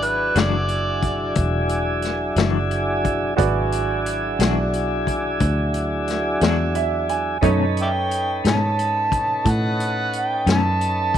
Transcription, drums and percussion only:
0.02 closed hi-hat
0.36 snare, closed hi-hat
0.69 closed hi-hat
1.02 kick, closed hi-hat
1.35 kick, closed hi-hat
1.69 closed hi-hat
2.02 snare, closed hi-hat
2.36 snare, closed hi-hat
2.71 closed hi-hat
3.05 kick, closed hi-hat
3.38 kick, closed hi-hat
3.72 closed hi-hat
4.06 closed hi-hat
4.40 snare, closed hi-hat
4.73 closed hi-hat
5.07 kick, closed hi-hat
5.40 kick, closed hi-hat
5.74 closed hi-hat
6.08 snare, closed hi-hat
6.41 snare, closed hi-hat
6.75 closed hi-hat
7.09 closed hi-hat
7.43 kick, closed hi-hat
7.77 closed hi-hat
8.11 closed hi-hat
8.45 snare, closed hi-hat
8.79 closed hi-hat
9.12 kick, closed hi-hat
9.45 kick, closed hi-hat
9.80 closed hi-hat
10.13 closed hi-hat
10.47 snare, closed hi-hat
10.81 closed hi-hat
11.14 kick

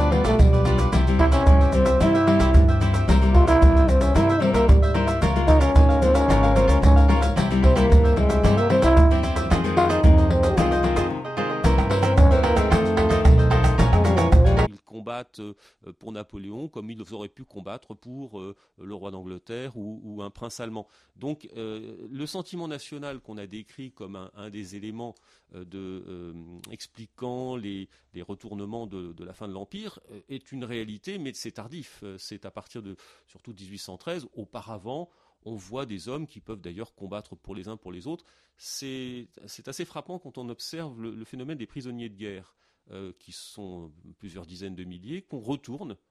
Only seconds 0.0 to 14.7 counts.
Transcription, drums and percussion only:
0.00 pandeiro, shaker
0.12 pandeiro
0.25 pandeiro, shaker
0.39 pandeiro, shaker, surdo
0.54 pandeiro, shaker
0.65 pandeiro, shaker
0.78 pandeiro, shaker
0.93 pandeiro, shaker, surdo
1.07 pandeiro, shaker
1.19 pandeiro, surdo
1.32 pandeiro, shaker
1.47 pandeiro, shaker, surdo
1.61 pandeiro, shaker
1.72 pandeiro, shaker
1.86 pandeiro, shaker
2.01 pandeiro, shaker, surdo
2.15 pandeiro, shaker
2.27 pandeiro
2.40 pandeiro, shaker
2.54 pandeiro, shaker, surdo
2.69 pandeiro, shaker
2.81 pandeiro, shaker
2.94 pandeiro, shaker
3.09 pandeiro, shaker, surdo
3.23 pandeiro, shaker
3.34 pandeiro, surdo
3.48 pandeiro, shaker
3.62 pandeiro, shaker, surdo
3.77 pandeiro, shaker
3.89 pandeiro, shaker
4.01 pandeiro, shaker
4.15 pandeiro, shaker, surdo
4.29 pandeiro, shaker
4.42 pandeiro
4.54 pandeiro, shaker
4.69 pandeiro, shaker, surdo
4.83 pandeiro, shaker
4.95 pandeiro
5.08 pandeiro, shaker
5.22 pandeiro, shaker, surdo
5.36 pandeiro, shaker
5.48 pandeiro, shaker, surdo
5.61 pandeiro, shaker
5.76 pandeiro, shaker, surdo
5.90 pandeiro, shaker
6.02 pandeiro, shaker
6.15 pandeiro, shaker
6.30 pandeiro, shaker, surdo
6.44 pandeiro, shaker
6.56 pandeiro, shaker
6.69 pandeiro, shaker
6.83 pandeiro, shaker, surdo
6.97 pandeiro, shaker
7.10 pandeiro
7.22 pandeiro, shaker
7.37 pandeiro, shaker, surdo
7.51 pandeiro, shaker
7.64 pandeiro, surdo
7.77 pandeiro, shaker
7.92 pandeiro, shaker, surdo
8.05 pandeiro, shaker
8.17 pandeiro
8.30 pandeiro, shaker
8.44 pandeiro, shaker, surdo
8.58 pandeiro, shaker
8.70 pandeiro
8.82 pandeiro, shaker
8.97 pandeiro, shaker, surdo
9.11 pandeiro, shaker
9.23 pandeiro, shaker
9.36 pandeiro, shaker
9.51 pandeiro, shaker, surdo
9.65 pandeiro, shaker
9.77 pandeiro
9.90 pandeiro, shaker
10.04 pandeiro, shaker, surdo
10.18 pandeiro, shaker
10.30 pandeiro
10.43 pandeiro, shaker
10.58 pandeiro, shaker, surdo
10.72 pandeiro, shaker
10.84 pandeiro
10.96 pandeiro, shaker
11.64 pandeiro, shaker, surdo
11.78 pandeiro, tamborim, shaker
11.91 pandeiro
12.03 pandeiro, tamborim, shaker
12.18 pandeiro, tamborim, shaker, surdo
12.32 pandeiro, shaker
12.44 pandeiro, tamborim
12.57 pandeiro, tamborim, shaker, surdo
12.72 pandeiro, tamborim, shaker, surdo
12.85 pandeiro, shaker
12.97 pandeiro, tamborim, surdo
13.10 pandeiro, shaker, surdo
13.25 pandeiro, tamborim, shaker, surdo
13.39 pandeiro, shaker
13.51 pandeiro, tamborim
13.64 pandeiro, tamborim, shaker, surdo
13.79 pandeiro, shaker, surdo
13.93 pandeiro, tamborim, shaker
14.05 pandeiro, shaker
14.18 pandeiro, tamborim, shaker
14.32 pandeiro, tamborim, shaker, surdo
14.47 pandeiro, shaker
14.59 pandeiro, tamborim

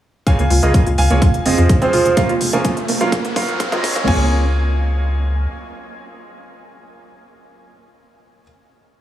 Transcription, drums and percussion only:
0.27 kick, closed hi-hat
0.39 closed hi-hat
0.50 open hi-hat
0.63 closed hi-hat
0.74 kick, closed hi-hat
0.87 closed hi-hat
0.98 open hi-hat
1.10 closed hi-hat
1.22 kick, closed hi-hat
1.34 closed hi-hat
1.46 open hi-hat
1.58 closed hi-hat
1.69 kick, closed hi-hat
1.82 closed hi-hat
1.93 open hi-hat
2.05 closed hi-hat
2.17 kick, closed hi-hat
2.29 closed hi-hat
2.41 open hi-hat
2.53 closed hi-hat
2.65 kick, closed hi-hat
2.77 closed hi-hat
2.88 open hi-hat
3.01 closed hi-hat
3.12 kick, closed hi-hat
3.25 closed hi-hat
3.36 kick, open hi-hat
3.48 closed hi-hat
3.60 kick, closed hi-hat
3.72 kick, closed hi-hat
3.84 kick, open hi-hat
3.96 kick
4.08 kick, crash

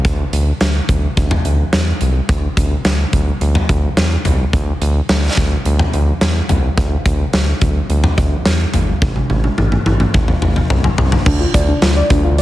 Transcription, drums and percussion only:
0.05 kick, closed hi-hat
0.33 closed hi-hat
0.61 snare, closed hi-hat
0.89 kick, closed hi-hat
1.17 kick, closed hi-hat
1.31 mid tom
1.45 closed hi-hat
1.73 snare, closed hi-hat
2.01 closed hi-hat
2.29 kick, closed hi-hat
2.57 kick, closed hi-hat
2.85 snare, closed hi-hat
3.13 kick, closed hi-hat
3.41 closed hi-hat
3.55 mid tom
3.69 kick, closed hi-hat
3.97 snare, closed hi-hat
4.25 closed hi-hat, mid tom
4.53 kick, closed hi-hat
4.82 closed hi-hat
5.09 snare, closed hi-hat
5.37 kick, closed hi-hat
5.66 closed hi-hat
5.79 mid tom
5.93 closed hi-hat
6.21 snare, closed hi-hat
6.49 closed hi-hat, mid tom
6.78 kick, closed hi-hat
7.06 kick, closed hi-hat
7.33 snare, closed hi-hat
7.61 kick, closed hi-hat
7.90 closed hi-hat
8.04 mid tom
8.18 kick, closed hi-hat
8.46 snare, closed hi-hat
8.74 closed hi-hat, mid tom
9.02 kick, high tom
9.16 high tom
9.30 high tom
9.44 high tom
9.58 mid tom
9.72 mid tom
9.86 mid tom
10.00 mid tom
10.14 kick, mid tom
10.28 mid tom
10.42 mid tom
10.56 mid tom
10.70 floor tom
10.84 floor tom
10.98 floor tom
11.12 floor tom
11.26 kick, crash
11.54 kick, closed hi-hat
11.82 snare, closed hi-hat
12.10 kick, closed hi-hat

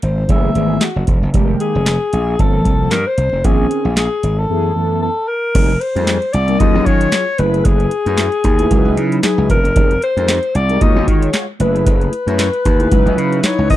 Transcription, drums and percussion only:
0.02 closed hi-hat
0.29 kick, closed hi-hat
0.55 closed hi-hat
0.81 snare, clap, closed hi-hat
1.07 kick, closed hi-hat
1.34 kick, closed hi-hat
1.60 closed hi-hat
1.86 snare, clap, closed hi-hat
2.13 closed hi-hat
2.39 kick, closed hi-hat
2.65 kick, closed hi-hat
2.91 snare, clap, closed hi-hat
3.18 closed hi-hat
3.44 kick, closed hi-hat
3.71 closed hi-hat
3.97 snare, clap, closed hi-hat
4.23 closed hi-hat
5.55 kick, closed hi-hat, crash
5.70 closed hi-hat
5.81 closed hi-hat
5.96 closed hi-hat
6.07 snare, clap, closed hi-hat
6.22 closed hi-hat
6.33 closed hi-hat
6.48 closed hi-hat
6.60 kick, closed hi-hat
6.86 kick, closed hi-hat
7.01 closed hi-hat
7.12 snare, clap, closed hi-hat
7.38 closed hi-hat
7.54 closed hi-hat
7.65 kick, closed hi-hat
7.80 closed hi-hat
7.91 closed hi-hat
8.06 closed hi-hat
8.18 snare, clap, closed hi-hat
8.32 closed hi-hat
8.44 kick, closed hi-hat
8.59 closed hi-hat
8.71 kick, closed hi-hat
8.97 closed hi-hat
9.12 closed hi-hat
9.23 snare, clap, closed hi-hat
9.49 kick, closed hi-hat
9.65 closed hi-hat
9.76 kick, closed hi-hat
9.91 closed hi-hat
10.02 closed hi-hat
10.17 closed hi-hat
10.28 snare, clap, closed hi-hat
10.43 closed hi-hat
10.55 closed hi-hat
10.69 closed hi-hat
10.81 kick, closed hi-hat
11.07 kick, closed hi-hat
11.22 closed hi-hat
11.33 snare, clap, closed hi-hat
11.60 closed hi-hat
11.76 closed hi-hat
11.86 kick, closed hi-hat
12.01 closed hi-hat
12.13 closed hi-hat
12.28 closed hi-hat
12.39 snare, clap, closed hi-hat
12.53 closed hi-hat
12.65 kick, closed hi-hat
12.80 closed hi-hat
12.91 kick, closed hi-hat
13.07 closed hi-hat
13.18 closed hi-hat
13.33 closed hi-hat
13.43 snare, clap, closed hi-hat
13.70 kick, open hi-hat

